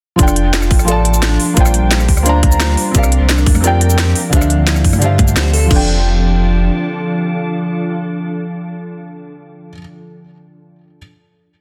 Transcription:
0.16 sub bass F1, felt piano F3 F4 A4, ambient pad F3 D4 A4, synth pluck D4, kick, closed hi-hat, cabasa
0.21 felt piano D5 G5
0.28 cross-stick, cabasa
0.36 closed hi-hat
0.53 synth pluck F4, snare, closed hi-hat, cabasa
0.62 cross-stick, cabasa
0.71 sub bass A1, kick, open hi-hat
0.79 cross-stick, cabasa
0.85 felt piano F3 F4 A4, synth pluck A4, closed hi-hat, cabasa
0.90 felt piano D5 A5
1.05 closed hi-hat
1.14 cabasa
1.22 synth pluck D4, snare, closed hi-hat, cabasa
1.39 ambient pad G3 D4 C5, open hi-hat
1.54 sub bass A#1, felt piano A#3 F4 C5, synth pluck F4, kick, closed hi-hat, cabasa
1.59 felt piano D5 G5
1.65 cross-stick, cabasa
1.74 closed hi-hat
1.83 sub bass A#1
1.91 synth pluck G4, snare, closed hi-hat, cabasa
2.00 cross-stick, cabasa
2.09 sub bass D2, kick, open hi-hat
2.17 cross-stick, cabasa
2.23 felt piano A#3 F4 C5, synth pluck D4, closed hi-hat, cabasa
2.28 felt piano D5 A#5
2.43 kick, closed hi-hat
2.52 cabasa
2.60 synth pluck F4, snare, closed hi-hat, cabasa
2.77 open hi-hat
2.91 sub bass C2, ambient pad F3 A#4, felt piano C4 G4 A#4, synth pluck G4, kick, closed hi-hat, cabasa
2.97 felt piano D5 F5
3.03 cross-stick, cabasa
3.12 closed hi-hat
3.21 sub bass C2
3.29 synth pluck D4, snare, closed hi-hat, cabasa
3.38 cross-stick, cabasa
3.46 sub bass F2, kick, open hi-hat
3.55 cross-stick, high conga, cabasa
3.61 felt piano C4 G4 A#4, synth pluck F4, closed hi-hat, cabasa
3.65 felt piano D5 G5
3.81 closed hi-hat
3.90 cabasa
3.98 synth pluck G4, snare, closed hi-hat, cabasa
4.15 ambient pad C4 G4, open hi-hat
4.30 sub bass D2, felt piano D3 D4 G4, synth pluck D4, kick, closed hi-hat, cabasa
4.34 felt piano C5 E5 F5
4.41 cross-stick, cabasa
4.50 closed hi-hat
4.59 sub bass D2
4.67 synth pluck E4, snare, closed hi-hat, cabasa
4.76 cross-stick, cabasa
4.84 sub bass G2, kick, open hi-hat
4.93 cross-stick, high conga, cabasa
4.99 felt piano D3 D4 G4, synth pluck F4, closed hi-hat, cabasa
5.03 felt piano C5 E5 F5
5.18 kick, closed hi-hat, high conga
5.28 cabasa
5.36 sub bass D2, synth pluck C5, snare, closed hi-hat, cabasa
5.53 synth pluck A4, open hi-hat
5.66 felt piano F3 F4
5.71 sub bass F1, ambient pad F3 D4 A4, synth pluck D4, felt piano A4 D5, kick, crash
5.76 felt piano G5

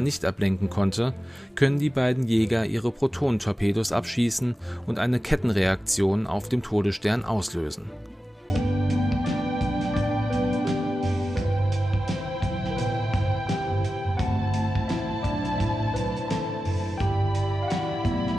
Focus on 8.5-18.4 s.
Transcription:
8.54 fingered electric bass G1, tine electric piano B3 B4, violin section D4 B4 G5, kick, closed hi-hat
8.89 tine electric piano F3 A3 B3, closed hi-hat
9.12 kick
9.24 tine electric piano D4 D5, snare, closed hi-hat
9.48 muted fingered electric bass stroke
9.61 fingered electric bass B1, kick, closed hi-hat
9.81 snare, closed hi-hat
9.94 fingered electric bass A1, tine electric piano D4 D5, kick, closed hi-hat
10.30 fingered electric bass B1, tine electric piano B3 B4, closed hi-hat
10.53 closed hi-hat
10.65 tine electric piano G3 G4, snare, closed hi-hat
11.03 fingered electric bass F#1, snare, open hi-hat
11.36 fingered electric bass G1, tine electric piano B2 B4, violin section E4 C5 G5, kick, closed hi-hat
11.72 closed hi-hat
11.93 kick
12.08 snare, closed hi-hat
12.29 muted fingered electric bass stroke
12.42 fingered electric bass B1, tine electric piano B2 D3 E3, kick, closed hi-hat
12.64 snare
12.70 tine electric piano A#4
12.76 fingered electric bass A1, tine electric piano B2 B4, closed hi-hat
13.14 fingered electric bass G1, kick, closed hi-hat
13.47 tine electric piano G4 G5, muted fingered electric bass stroke, snare, closed hi-hat
13.70 fingered electric bass G1
13.84 closed hi-hat
14.04 fingered electric bass F#1
14.17 fingered electric bass G1, tine electric piano G3 A3 C4 F#4 F#5, violin section E4 C5 A5, kick, closed hi-hat
14.54 closed hi-hat
14.75 kick
14.88 tine electric piano E4 E5, snare, closed hi-hat
15.10 muted fingered electric bass stroke
15.23 fingered electric bass B1, tine electric piano D4 D5, kick, closed hi-hat
15.45 closed hi-hat
15.58 fingered electric bass A1, tine electric piano E4 E5, kick, closed hi-hat
15.94 fingered electric bass B1, tine electric piano B4, closed hi-hat
16.16 closed hi-hat
16.28 tine electric piano A4 A5, snare, closed hi-hat
16.65 fingered electric bass F#1, open hi-hat
16.98 fingered electric bass G1, violin section E4 D5 B5, tine electric piano G4 G5, kick, closed hi-hat
17.35 closed hi-hat
17.63 tine electric piano F5
17.68 tine electric piano F#4 F#5, snare, closed hi-hat
17.92 muted fingered electric bass stroke
18.03 fingered electric bass B1, tine electric piano E3 A3 B3 E4 E5, kick, closed hi-hat
18.27 snare

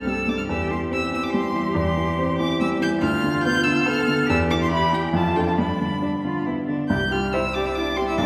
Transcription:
Already playing: grand piano C2 G2 C4, cello A4
0.07 grand piano G3, violin E6
0.28 grand piano G2, violin D6
0.38 violin F6
0.48 grand piano E2, cello G4, violin E6
0.70 grand piano E3, violin C6
0.90 grand piano C4, cello G4, violin E6
1.13 grand piano E3, violin E6
1.23 violin D6
1.32 grand piano G3, violin C6
1.55 grand piano E3
1.75 grand piano E2, violin C6
1.97 grand piano E3
2.18 grand piano C4
2.39 grand piano E3, violin D6
2.60 grand piano G3, violin E6
2.81 grand piano E3, violin G6
3.02 grand piano D2, cello F4, violin F6
3.24 grand piano D3
3.44 grand piano B3, violin G6
3.63 grand piano D3, violin E6
3.85 grand piano B3, cello A4, violin F6
4.08 grand piano D3
4.28 grand piano E2, cello G4, violin E6
4.51 grand piano E3, violin D6
4.62 violin C6
4.71 grand piano E4, violin B5
4.93 grand piano E3, violin G5
5.13 grand piano F2, cello F4, violin A5
5.36 grand piano D4 A4, violin G5
5.47 violin A5
5.58 grand piano G2, cello D4, violin B5
5.81 grand piano D3
6.02 grand piano D4, cello D4
6.24 grand piano D3, cello F4
6.47 grand piano B3, cello E4
6.68 grand piano D3, cello D4
6.89 grand piano C2, cello G4, violin G6
7.11 cello F4, grand piano G4, violin F6
7.33 cello E4, grand piano C5, violin E6
7.55 cello D4, grand piano G4, violin D6
7.66 cello E4, violin E6
7.75 cello D4, grand piano E4, violin D6
7.97 cello C4, grand piano G4, violin C6
8.08 cello E4, violin E6
8.18 grand piano B1, cello D4, violin D6

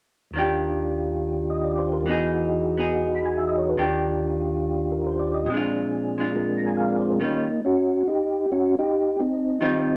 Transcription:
0.31 tonewheel organ D#2 D#3, hollow-body jazz guitar D#3
0.36 hollow-body jazz guitar A#3 D4 G4, tonewheel organ D4 F4
0.42 tonewheel organ G4
1.50 tonewheel organ D#5
1.65 tonewheel organ D5
1.79 tonewheel organ C5
1.92 tonewheel organ A#4
2.01 tonewheel organ E2 E3
2.06 hollow-body jazz guitar E3 B3 D#4, tonewheel organ D#4 F#4
2.11 hollow-body jazz guitar G#4, tonewheel organ G#4
2.77 hollow-body jazz guitar B3 D#4 G#4
3.14 tonewheel organ B5
3.26 tonewheel organ G#5
3.37 tonewheel organ E5
3.48 tonewheel organ D#5
3.58 tonewheel organ C#5
3.69 tonewheel organ B4
3.76 tonewheel organ D#2 D#3 D4 F4, hollow-body jazz guitar D#3 A#3 D4 G4
3.81 tonewheel organ G4
4.92 tonewheel organ A#4
5.06 tonewheel organ C5
5.19 tonewheel organ D5
5.34 tonewheel organ D#5
5.43 tonewheel organ A#2 F3, hollow-body jazz guitar A#2
5.48 hollow-body jazz guitar G#3, tonewheel organ C4 D4
5.54 hollow-body jazz guitar D4 F4, tonewheel organ G#4
6.18 hollow-body jazz guitar G#3 D4 F4
6.33 tonewheel organ G#3 D4 F4 A#4
6.57 tonewheel organ A#5
6.66 tonewheel organ G#5
6.77 tonewheel organ F5
6.88 tonewheel organ D5
7.00 tonewheel organ C5
7.09 tonewheel organ A#4
7.15 tonewheel organ D4
7.20 hollow-body jazz guitar D#3 G3 C#4 F4, tonewheel organ A#3 D#4
7.65 tonewheel organ C#4 F#4
8.08 tonewheel organ D#4 G4
8.52 tonewheel organ C#4 F#4
8.79 tonewheel organ D#4 G4
9.20 tonewheel organ C4 D#4
9.61 hollow-body jazz guitar D#3 G3 F4, tonewheel organ C4 D#4

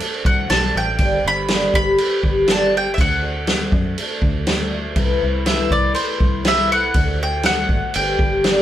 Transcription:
Already playing: mandolin A5
0.00 twelve-string acoustic guitar D3 A3 D4 F#4, crash
0.24 fingered electric bass C2, twelve-string acoustic guitar A3 D4 F#4, mandolin F#5, kick
0.48 fingered electric bass B1, twelve-string acoustic guitar D3 A3 D4 F#4, mandolin A5, snare, crash
0.75 fingered electric bass A1, twelve-string acoustic guitar A3 D4 F#4, mandolin G5
0.98 fingered electric bass G1, twelve-string acoustic guitar G2 D3 G3 B3 D4 G4, kick, crash
1.24 fingered electric bass G1, twelve-string acoustic guitar G3 B3 D4 G4, mandolin B5
1.48 twelve-string acoustic guitar G2 D3 G3 B3 D4 G4, snare, crash
1.73 fingered electric bass G1, twelve-string acoustic guitar G3 B3 D4 G4, mandolin B5, kick
1.97 twelve-string acoustic guitar G3 B3 D4 G4, crash
2.22 fingered electric bass G1, twelve-string acoustic guitar G3 B3 D4 G4, kick
2.46 twelve-string acoustic guitar G2 D3 G3 B3 D4 G4, snare, crash
2.51 mandolin A5
2.74 twelve-string acoustic guitar G3 B3 D4 G4, mandolin G5
2.94 twelve-string acoustic guitar D3, mandolin E5
2.98 fingered electric bass D2, twelve-string acoustic guitar A3 D4 F#4, mandolin F#5, kick, crash
3.23 twelve-string acoustic guitar A3 D4 F#4
3.47 twelve-string acoustic guitar D3 A3 D4 F#4, snare, crash
3.72 fingered electric bass F#2, twelve-string acoustic guitar D4 F#4, kick
3.76 twelve-string acoustic guitar A3
3.98 twelve-string acoustic guitar D3 A3 D4 F#4, crash
4.22 fingered electric bass D2, twelve-string acoustic guitar A3 D4 F#4, kick
4.47 twelve-string acoustic guitar D3 A3 D4 F#4, snare, crash
4.71 twelve-string acoustic guitar A3 D4 F#4
4.95 fingered electric bass C2, twelve-string acoustic guitar C3 E3 A3 B3 E4, kick, crash
5.21 fingered electric bass C2, twelve-string acoustic guitar A3 B3 E4
5.45 twelve-string acoustic guitar C3 E3 A3 B3 E4, mandolin E5, snare, crash
5.69 fingered electric bass C2, twelve-string acoustic guitar A3 B3 E4, mandolin D5, kick
5.94 twelve-string acoustic guitar E3 A3 B3, mandolin C5, crash
5.98 twelve-string acoustic guitar E4
6.19 fingered electric bass C2, twelve-string acoustic guitar A3 B3 E4, kick
6.43 twelve-string acoustic guitar C3 E3 A3 B3 E4, snare, crash
6.48 mandolin E5
6.70 twelve-string acoustic guitar A3 B3 E4, mandolin F#5
6.94 fingered electric bass D2, twelve-string acoustic guitar D3 A3 D4 F#4, kick, crash
7.20 twelve-string acoustic guitar A3 D4 F#4, mandolin G5
7.43 twelve-string acoustic guitar D3 A3 D4 F#4, mandolin F#5, snare, crash
7.69 fingered electric bass G#1, twelve-string acoustic guitar D4 F#4, kick
7.74 twelve-string acoustic guitar A3
7.94 fingered electric bass G1, twelve-string acoustic guitar G3 B3 D4, mandolin G5, crash
7.99 twelve-string acoustic guitar G4
8.19 fingered electric bass G1, twelve-string acoustic guitar B3 D4 G4, kick
8.24 twelve-string acoustic guitar G3
8.44 twelve-string acoustic guitar G2 D3 G3 B3 D4 G4, snare, crash

